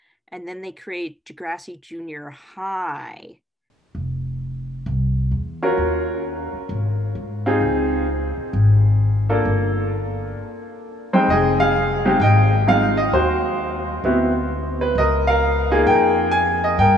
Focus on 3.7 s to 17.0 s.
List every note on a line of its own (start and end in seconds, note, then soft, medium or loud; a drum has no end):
3.95 4.83 F1 medium
4.86 5.29 C2 medium
5.31 5.75 E2 medium
5.62 6.21 C#4 medium
5.62 6.21 F4 soft
5.62 6.21 F#4 soft
5.62 6.21 A#4 medium
5.77 6.50 D#2 medium
6.53 muted upright bass stroke soft
6.69 7.12 G#1 medium
7.15 7.58 G#2 medium
7.46 8.05 C4 medium
7.46 8.05 D#4 medium
7.46 8.05 F4 medium
7.46 8.05 G#4 medium
7.61 8.34 C#2 medium
8.37 muted upright bass stroke soft
8.53 9.41 G#1 medium
9.29 9.88 A#3 medium
9.29 9.88 D4 soft
9.29 9.88 F4 soft
9.29 9.88 A4 medium
9.45 10.33 G1 medium
11.13 11.72 F2 medium
11.13 11.72 G#3 soft
11.13 11.72 C4 soft
11.13 11.72 D#4 soft
11.13 11.30 C5 medium
11.13 11.72 G5 medium
11.28 12.16 F1 medium
11.28 11.60 G#4 medium
11.28 11.61 D#5 medium
11.60 12.48 G#4 medium
11.60 12.23 F5 medium
12.05 12.19 G#3 medium
12.05 12.19 C4 medium
12.05 12.19 D#4 soft
12.05 12.20 G4 medium
12.20 13.08 G#1 medium
12.20 12.96 D#5 medium
12.20 12.68 G5 medium
12.67 12.94 G#3 soft
12.67 12.94 C4 soft
12.67 12.94 D#4 soft
12.67 12.94 F4 medium
12.67 12.98 F5 medium
12.97 13.13 D#5 medium
13.12 14.00 D#2 medium
13.12 14.04 F#4 soft
13.12 14.46 C5 medium
14.04 14.91 D2 medium
14.04 14.31 B3 soft
14.04 14.31 C4 soft
14.04 14.32 E4 soft
14.04 14.32 F#4 soft
14.81 14.97 B4 medium
14.95 15.83 C#2 medium
14.95 15.28 D#5 medium
15.00 15.28 A#4 medium
15.27 15.88 A#4 medium
15.27 15.90 F5 medium
15.71 16.30 A#3 medium
15.71 16.30 D#4 medium
15.71 16.30 F4 medium
15.71 16.30 G#4 medium
15.87 16.75 F2 medium
15.87 16.76 A#4 medium
15.87 16.34 G5 medium
16.31 16.63 G#5 medium
16.64 16.80 D#5 medium
16.78 16.97 G2 medium
16.78 16.97 A#4 medium
16.78 16.97 G5 medium